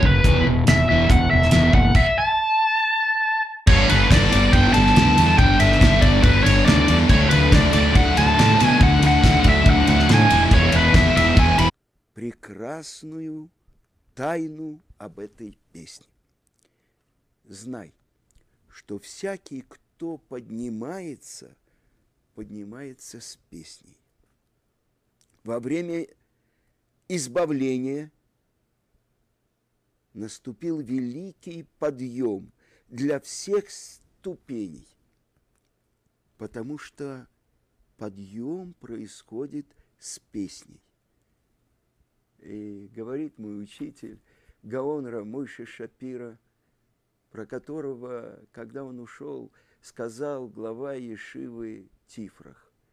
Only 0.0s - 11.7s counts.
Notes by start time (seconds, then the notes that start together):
0.03 F#1 F#2 C#3 B4, kick
0.24 E1 E2 B2 E3, kick, closed hi-hat
0.47 E1 E2 B2
0.67 E1 E2 B2 E5, snare, closed hi-hat
0.89 E1 E2 B2 E3 E5
1.10 E1 E2 B2 F#5, kick, closed hi-hat
1.31 E1 E2 B2 E5
1.43 snare
1.51 E1 E2 B2 E3, snare, closed hi-hat
1.73 F#1 E2 B2 F#5, kick
1.95 E5, kick, crash
2.18 A5
3.67 G1 G2 D3 G3 B3 D4 C#5, kick, crash
3.89 G1 G3 B3 D4 B4, ride
4.11 G1 D3 G3 B3 D4 D5, kick, snare, ride
4.32 G1 G2 D3 G3 B3 D4 D5, ride
4.53 G1 D3 G3 B3 G5, kick, ride
4.57 D4
4.73 G1 D3 G3 B3 D4 A5, ride
4.78 G2
4.87 snare
4.95 D2 D3 G3 B3 D4, snare, ride
5.17 E2 G3 B3 D4, ride
5.38 G1 G2 D3 G3 B3 D4 G5, kick, ride
5.60 G1 G3 B3 D4 E5, ride
5.72 snare
5.81 G1 D3 G3 B3 D4, kick, snare, ride
6.01 G1 G3 B3 D4 D5, kick, ride
6.06 G2 D3
6.23 G1 D3 G3 B3 D4 B4, kick, ride
6.44 G1 D3 G3 B3 D4 C#5, ride
6.48 G2
6.65 D2 D3 G3 B3 D4 D5, snare, ride
6.88 E2 G3 B3 D4, ride
7.09 D2 D3 F#3 A3 D4 C#5, kick, crash
7.29 D2 D4 B4, ride
7.33 F#3 A3
7.52 D2 D3 F#3 A3 D4 D5, kick, snare, ride
7.73 D2 D3 F#3 A3 D4 D5, ride
7.95 D2 D3 F#3 A3 D4 F#5, kick, ride
8.16 D2 D3 F#3 A3 D4 A5, ride
8.37 A2 D3 F#3 A3 D4, snare, ride
8.59 B2 F#3 A3 D4, ride
8.65 G#5
8.79 D2 D3 F#3 A3 D4 F#5, kick, ride
9.02 D2 F#3 A3 D4, ride
9.07 F#5
9.22 D2 D3 F#3 A3 D4, kick, snare, ride
9.44 D2 D3 F#3 A3 D4, kick, ride
9.49 E5
9.65 D2 D3 F#3 A3 D4, kick, ride
9.70 F#5
9.87 D2 D3 F#3 A3 D4 F#5, ride
9.99 snare
10.09 A2 D3 F#3 A3 D4, snare, ride
10.14 G#5
10.30 E1 E3 G#3 B3 E4, ride
10.51 E1 E3 G#3 B3 E4 C#5, kick, crash
10.72 E1 G#3 B3 E4, ride
10.76 B4
10.94 E1 E3 G#3 B3 E4 E5, kick, snare, ride
11.15 E1 E3 G#3 B3 E4 E5, ride
11.36 E1 E3 G#3 B3 E4 G#5, kick, ride
11.57 E1 E3 G#3 B3 E4 B5, ride